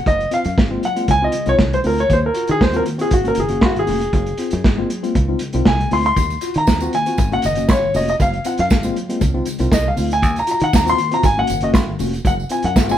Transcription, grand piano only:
0.07 D#5
0.34 F5
0.85 F#5
1.11 G#5
1.24 D#5
1.49 C#5
1.74 C5
1.87 A#4
2.00 C#5
2.13 C5
2.26 A#4
2.51 G#4
2.62 C5
2.76 A#4
3.01 G#4
3.13 F#4
3.28 A#4
3.40 G#4
3.66 F#4
3.79 G#4
5.67 G#5
5.93 C6
6.06 C6
6.58 A#5
6.95 G#5
7.33 F#5
7.46 D#5
7.71 C#5
7.96 D#5
8.10 D#5
8.22 F5
8.46 F#5
8.60 F5
9.74 D#5
9.88 F5
10.13 G#5
10.39 A#5
10.51 A#5
10.64 F#5
10.76 A#5
10.90 C6
11.14 A#5
11.25 G#5
11.39 F#5
11.64 D#5
12.27 F#5
12.52 G#5
12.65 F#5
12.91 G#5

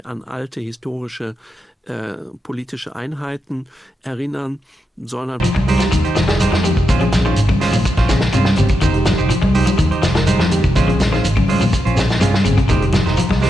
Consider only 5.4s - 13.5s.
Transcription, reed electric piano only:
5.67 G#3 D#4 G4
6.27 G#3 D#4 G#4
6.64 G#3 D#4 G4
7.00 C4 C#4 G#4
8.09 C4 C#4 G#4
8.33 C4 C#4 G#4
8.56 C4 C#4 G4
8.93 G#3 D#4 G4
9.53 G#3 D#4 G4
10.14 G#3 D#4 A#4
10.50 G#3 D#4 G4
10.87 C4 C#4 G#4
11.95 C4 C#4 G#4
12.20 C4 C#4 G#4
12.44 C4 C#4 G#4
12.80 G#3 D#4 G4
13.41 G#3 D#4 G4

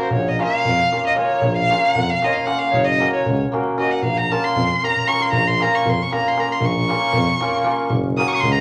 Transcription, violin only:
0.00 C5
0.13 C#5
0.28 D#5
0.43 F5
1.07 D#5
1.19 C#5
1.57 F5
1.85 F#5
2.10 F5
2.24 C#5 D#5
2.29 D#5
2.33 F5
2.46 F#5
2.59 F5
2.71 C#5
2.85 D#5
3.13 C#5
3.79 D#5
3.91 F#5
4.04 F5
4.18 A#5
4.32 A5
4.44 C6
4.85 A#5
5.08 C#6
5.23 C6
5.33 A#5
5.48 C6
5.62 A#5
5.75 C#6
5.89 C6
6.02 C#6
6.15 A#5
6.28 C6
6.40 A#5
6.52 C6
6.66 C#6
8.17 D#6
8.28 C#6
8.33 C#6 D#6
8.40 C6
8.52 A#5

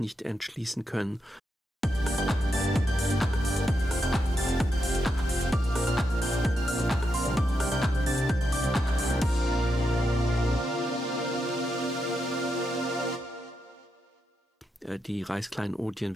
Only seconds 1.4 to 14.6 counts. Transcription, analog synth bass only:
1.83 G1
2.18 G1
2.53 G1
2.87 G1
3.22 G1
3.68 F1
4.03 F1
4.37 F1
4.72 F1
5.06 F1
5.53 A#1
5.87 A#1
6.22 A#1
6.56 A#1
6.91 A#1
7.37 C2
7.72 C2
8.06 C2
8.41 C2
8.76 C2
9.22 A#1

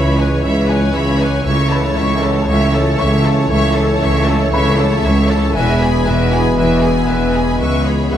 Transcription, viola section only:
Already playing: C#5
0.17 B4
0.43 C#5
0.68 B4
0.93 C#5
1.20 B4
1.45 C#5
1.71 A4
1.96 C#5
2.22 A4
2.48 C#5
2.73 A4
2.99 C#5
3.24 A4
3.50 C#5
3.75 A4
4.01 C#5
4.27 A4
4.53 C#5
4.79 A4
5.04 C#5
5.30 A4
5.55 B4
5.80 G#4
6.07 B4
6.33 G#4
6.58 B4
6.83 G#4
7.09 B4
7.35 G#4
7.60 B4
7.87 G#4
8.12 B4

